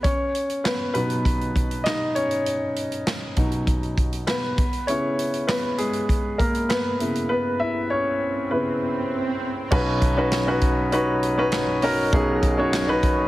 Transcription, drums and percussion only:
0.04 kick, closed hi-hat
0.35 closed hi-hat
0.50 closed hi-hat
0.65 snare, clap, closed hi-hat
0.95 closed hi-hat
1.10 closed hi-hat
1.25 kick, closed hi-hat
1.41 closed hi-hat
1.56 kick, closed hi-hat
1.71 closed hi-hat
1.86 snare, clap, closed hi-hat
2.16 closed hi-hat
2.31 closed hi-hat
2.46 closed hi-hat
2.76 closed hi-hat
2.92 closed hi-hat
3.07 snare, clap, closed hi-hat
3.37 kick, closed hi-hat
3.52 closed hi-hat
3.67 kick, closed hi-hat
3.83 closed hi-hat
3.98 kick, closed hi-hat
4.13 closed hi-hat
4.27 snare, clap, closed hi-hat
4.58 kick, closed hi-hat
4.73 closed hi-hat
4.88 closed hi-hat
5.19 closed hi-hat
5.34 closed hi-hat
5.48 snare, clap, closed hi-hat
5.78 closed hi-hat
5.93 closed hi-hat
6.09 kick, closed hi-hat
6.39 kick, closed hi-hat
6.55 closed hi-hat
6.70 snare, clap, closed hi-hat
7.00 closed hi-hat
7.15 closed hi-hat
9.72 kick, crash
10.02 kick, closed hi-hat
10.32 snare, clap, closed hi-hat
10.61 kick, closed hi-hat
10.92 closed hi-hat
11.23 closed hi-hat
11.52 snare, clap, closed hi-hat
11.82 open hi-hat
12.13 kick, closed hi-hat
12.43 kick, closed hi-hat
12.73 snare, clap, closed hi-hat
13.03 kick, closed hi-hat

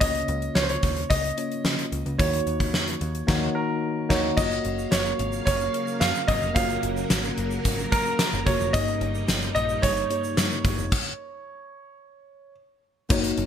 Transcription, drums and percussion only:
0.01 kick, closed hi-hat
0.15 closed hi-hat
0.28 closed hi-hat
0.42 closed hi-hat
0.55 snare
0.69 closed hi-hat
0.83 kick, closed hi-hat
0.96 closed hi-hat
1.10 kick, closed hi-hat
1.24 closed hi-hat
1.38 closed hi-hat
1.52 closed hi-hat
1.65 snare
1.79 closed hi-hat
1.92 closed hi-hat
2.06 closed hi-hat
2.19 kick, closed hi-hat
2.33 closed hi-hat
2.47 closed hi-hat
2.60 kick, closed hi-hat
2.74 snare
2.88 closed hi-hat
3.01 closed hi-hat
3.15 closed hi-hat
3.28 kick, snare, crash
4.10 kick, snare, crash
4.37 kick, crash, shaker
4.51 shaker
4.65 closed hi-hat
4.79 shaker
4.92 snare, closed hi-hat, shaker
5.05 shaker
5.19 closed hi-hat
5.32 shaker
5.47 kick, closed hi-hat, shaker
5.60 shaker
5.74 closed hi-hat
5.87 shaker
6.01 snare, closed hi-hat, shaker
6.15 shaker
6.28 kick, closed hi-hat
6.42 shaker
6.56 kick, closed hi-hat, shaker
6.70 shaker
6.83 closed hi-hat
6.97 shaker
7.10 snare, closed hi-hat, shaker
7.24 shaker
7.38 closed hi-hat
7.51 shaker
7.65 kick, closed hi-hat, shaker
7.78 shaker
7.92 kick, closed hi-hat
8.06 shaker
8.19 snare, closed hi-hat, shaker
8.33 shaker
8.47 kick, closed hi-hat
8.60 shaker
8.74 kick, closed hi-hat, shaker
8.87 shaker
9.01 closed hi-hat
9.15 shaker
9.28 snare, closed hi-hat, shaker
9.42 shaker
9.56 closed hi-hat
9.69 shaker
9.83 kick, closed hi-hat, shaker
9.97 shaker
10.10 closed hi-hat
10.24 shaker
10.37 snare, closed hi-hat, shaker
10.51 shaker
10.65 kick, closed hi-hat
10.79 shaker
10.92 kick, crash
13.10 kick, crash, shaker
13.24 closed hi-hat, shaker
13.37 closed hi-hat

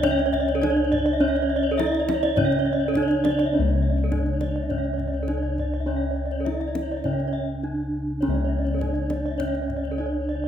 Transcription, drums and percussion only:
0.03 kendang low
0.19 kendang slap
0.34 kendang low
0.49 kendang slap
0.63 kendang high
0.92 kendang low
1.36 kendang slap
1.79 kendang high
1.95 kendang slap
2.09 kendang high
2.23 kendang slap
2.37 kendang low
2.52 kendang slap
2.95 kendang low
3.11 kendang slap
3.25 kendang high
3.39 kendang slap
3.98 kendang slap
4.12 kendang high, kendang low
4.26 kendang slap
4.41 kendang high
4.70 kendang low
4.85 kendang slap
4.99 kendang low
5.14 kendang slap
5.28 kendang high
5.58 kendang low
6.31 kendang slap
6.46 kendang high
6.61 kendang slap
6.75 kendang high
7.04 kendang low
7.20 kendang slap
8.22 kendang high
8.67 kendang slap
8.81 kendang high, kendang low
8.96 kendang slap
9.10 kendang high
9.40 kendang low
9.55 kendang slap
9.70 kendang low
9.85 kendang slap

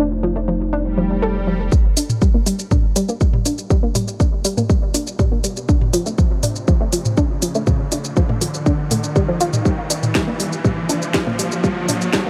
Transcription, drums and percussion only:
1.72 kick, shaker
1.97 open hi-hat, shaker
2.10 mid tom, shaker
2.22 kick, shaker
2.46 open hi-hat, shaker
2.59 shaker
2.71 kick, mid tom, shaker
2.96 open hi-hat, shaker
3.09 shaker
3.21 kick, shaker
3.33 mid tom
3.45 open hi-hat, shaker
3.58 shaker
3.70 kick, shaker
3.95 mid tom, open hi-hat, shaker
4.08 shaker
4.20 kick, shaker
4.45 open hi-hat, shaker
4.57 mid tom, shaker
4.70 kick, shaker
4.94 open hi-hat, shaker
5.07 shaker
5.19 kick, mid tom, shaker
5.44 open hi-hat, shaker
5.57 shaker
5.69 kick, shaker
5.81 mid tom
5.94 open hi-hat, shaker
6.06 shaker
6.18 kick, shaker
6.43 mid tom, open hi-hat, shaker
6.56 shaker
6.68 kick, shaker
6.93 open hi-hat, shaker
7.05 mid tom, shaker
7.17 kick, shaker
7.42 open hi-hat, shaker
7.55 shaker
7.67 kick, mid tom, shaker
7.92 open hi-hat, shaker
8.04 shaker
8.17 kick, shaker
8.29 mid tom
8.41 open hi-hat, shaker
8.54 shaker
8.66 kick, shaker
8.91 mid tom, open hi-hat, shaker
9.04 shaker
9.16 kick, shaker
9.41 open hi-hat, shaker
9.53 mid tom, shaker
9.65 kick, shaker
9.90 open hi-hat, shaker
10.03 mid tom, shaker
10.15 kick, snare, shaker
10.40 open hi-hat, shaker
10.53 shaker
10.65 kick, mid tom, shaker
10.89 open hi-hat, shaker
11.02 shaker
11.14 kick, snare, shaker
11.27 mid tom
11.39 open hi-hat, shaker
11.52 shaker
11.64 kick, shaker
11.89 mid tom, open hi-hat, shaker
12.01 shaker
12.13 kick, snare, shaker

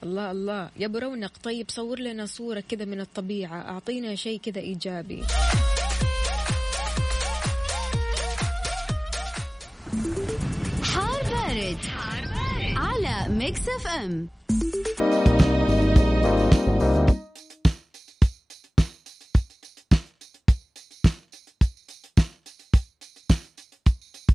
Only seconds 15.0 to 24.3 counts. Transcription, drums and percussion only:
15.12 closed hi-hat, tambourine
15.26 kick, closed hi-hat
15.39 kick, snare, tambourine
15.68 open hi-hat, tambourine
15.82 closed hi-hat, tambourine
15.96 kick, closed hi-hat, tambourine
16.23 closed hi-hat, tambourine
16.37 closed hi-hat, tambourine
16.52 kick, snare, tambourine
16.80 open hi-hat, tambourine
16.94 closed hi-hat, tambourine
17.07 kick, closed hi-hat, tambourine
17.35 closed hi-hat, tambourine
17.50 closed hi-hat
17.65 kick, snare, tambourine
17.94 closed hi-hat, tambourine
18.08 closed hi-hat, tambourine
18.22 kick, closed hi-hat, tambourine
18.50 closed hi-hat, tambourine
18.64 closed hi-hat
18.78 kick, snare, tambourine
19.06 closed hi-hat, tambourine
19.21 closed hi-hat, tambourine
19.34 kick, closed hi-hat, tambourine
19.50 closed hi-hat, tambourine
19.63 closed hi-hat, tambourine
19.77 closed hi-hat
19.91 kick, snare, tambourine
20.06 closed hi-hat
20.21 closed hi-hat, tambourine
20.34 closed hi-hat
20.48 kick, closed hi-hat, tambourine
20.76 closed hi-hat, tambourine
20.91 closed hi-hat, tambourine
21.04 kick, snare, tambourine
21.32 closed hi-hat, tambourine
21.47 closed hi-hat
21.61 kick, closed hi-hat, tambourine
21.77 tambourine
21.88 closed hi-hat, tambourine
22.04 closed hi-hat
22.17 kick, snare, tambourine
22.46 closed hi-hat, tambourine
22.59 closed hi-hat, tambourine
22.73 kick, closed hi-hat, tambourine
23.01 closed hi-hat, tambourine
23.16 closed hi-hat, tambourine
23.29 kick, snare, tambourine
23.44 closed hi-hat
23.57 closed hi-hat, tambourine
23.72 closed hi-hat
23.86 kick, closed hi-hat, tambourine
24.02 tambourine
24.14 closed hi-hat, tambourine
24.28 kick, closed hi-hat

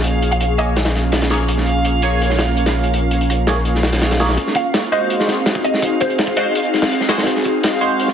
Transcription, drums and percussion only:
0.04 closed hi-hat
0.22 closed hi-hat
0.32 closed hi-hat
0.41 closed hi-hat
0.59 closed hi-hat
0.76 snare, closed hi-hat
0.85 snare, closed hi-hat
0.95 snare, closed hi-hat
1.12 snare, closed hi-hat
1.22 snare, closed hi-hat
1.30 snare, closed hi-hat
1.48 closed hi-hat
1.57 snare
1.66 closed hi-hat
1.85 closed hi-hat
2.02 closed hi-hat
2.22 closed hi-hat
2.30 snare
2.39 snare, closed hi-hat
2.57 closed hi-hat
2.66 snare, closed hi-hat
2.84 closed hi-hat
2.94 closed hi-hat
3.11 closed hi-hat
3.21 closed hi-hat
3.30 closed hi-hat
3.47 snare, closed hi-hat
3.65 closed hi-hat
3.75 snare
3.83 snare, closed hi-hat
3.93 snare, closed hi-hat
4.02 snare, closed hi-hat
4.11 snare, closed hi-hat
4.19 snare, closed hi-hat
4.28 snare, closed hi-hat
4.37 kick, closed hi-hat
4.47 snare
4.55 kick, closed hi-hat
4.74 snare, closed hi-hat
4.92 closed hi-hat
5.10 closed hi-hat
5.20 snare
5.28 snare, closed hi-hat
5.46 snare, closed hi-hat
5.55 kick
5.64 closed hi-hat
5.74 snare
5.82 kick, closed hi-hat
6.00 kick, closed hi-hat
6.10 closed hi-hat
6.18 snare, closed hi-hat
6.27 kick
6.37 closed hi-hat
6.55 closed hi-hat
6.63 closed hi-hat
6.74 snare, closed hi-hat
6.82 snare
6.91 closed hi-hat
7.01 snare
7.09 snare, closed hi-hat
7.18 snare, closed hi-hat
7.23 kick, snare, closed hi-hat
7.27 closed hi-hat
7.36 snare
7.44 kick, closed hi-hat
7.63 snare, closed hi-hat
8.00 closed hi-hat
8.08 snare

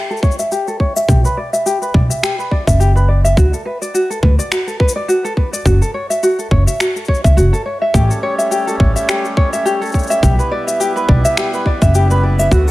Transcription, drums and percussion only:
0.11 shaker
0.17 shaker
0.23 kick, shaker
0.31 shaker
0.39 shaker
0.52 shaker
0.68 shaker
0.80 kick
0.96 shaker
1.09 kick, shaker
1.25 shaker
1.54 shaker
1.66 shaker
1.82 shaker
1.94 kick
2.11 shaker
2.23 finger snap, shaker
2.40 shaker
2.51 kick
2.67 kick, shaker
2.81 shaker
2.97 shaker
3.25 shaker
3.37 kick, shaker
3.54 shaker
3.82 shaker
3.95 shaker
4.11 shaker
4.23 kick
4.39 shaker
4.52 finger snap, shaker
4.68 shaker
4.80 kick
4.89 shaker
5.09 shaker
5.25 shaker
5.37 kick
5.54 shaker
5.66 kick, shaker
5.82 shaker
6.11 shaker
6.23 shaker
6.39 shaker
6.51 kick
6.68 shaker
6.80 finger snap, shaker
6.96 shaker
7.05 kick, shaker
7.14 shaker
7.24 kick, shaker
7.38 shaker
7.54 shaker
7.94 kick, shaker
8.11 shaker
8.39 shaker
8.52 shaker
8.68 shaker
8.80 kick
8.96 shaker
9.09 finger snap, shaker
9.25 shaker
9.37 kick
9.53 shaker
9.66 shaker
9.82 shaker
9.85 shaker
9.89 shaker
9.92 kick, shaker
9.95 shaker
9.99 shaker
10.03 shaker
10.07 shaker
10.11 shaker
10.23 kick, shaker
10.39 shaker
10.68 shaker
10.81 shaker
10.97 shaker
11.09 kick
11.25 shaker
11.37 finger snap, shaker
11.54 shaker
11.66 kick
11.82 kick, shaker
11.95 shaker
12.11 shaker
12.39 shaker
12.51 kick, shaker

